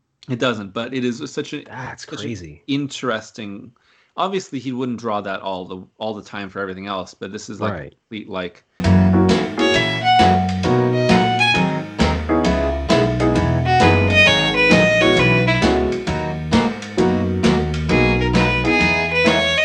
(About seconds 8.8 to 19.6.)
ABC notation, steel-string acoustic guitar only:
X:1
M:4/4
L:1/8
Q:"Swing" 1/4=132
K:B
V:1 name="Steel-string acoustic guitar"
[C,E,A,CF] z [C,E,A,CF] z [C,E,A,CF] z [C,E,A,CF] z | [B,,F,A,DF] z [B,,F,A,DF] z [D,F,^B,DG] z [D,F,B,DG] z | [C,G,B,EG] z [C,G,B,EG] z [E,B,DG] z [E,B,DG] z | [D,F,B,DG] z [D,F,B,DG] z [B,,E,B,CF] z [B,,E,B,CF] z |
[B,,F,A,DF] z [B,,F,A,DF] z [B,,F,A,DF] z [B,,F,A,DF] z | [B,,F,A,DF] z [B,,F,A,DF] z [E,B,DG] z [E,B,DG] z |]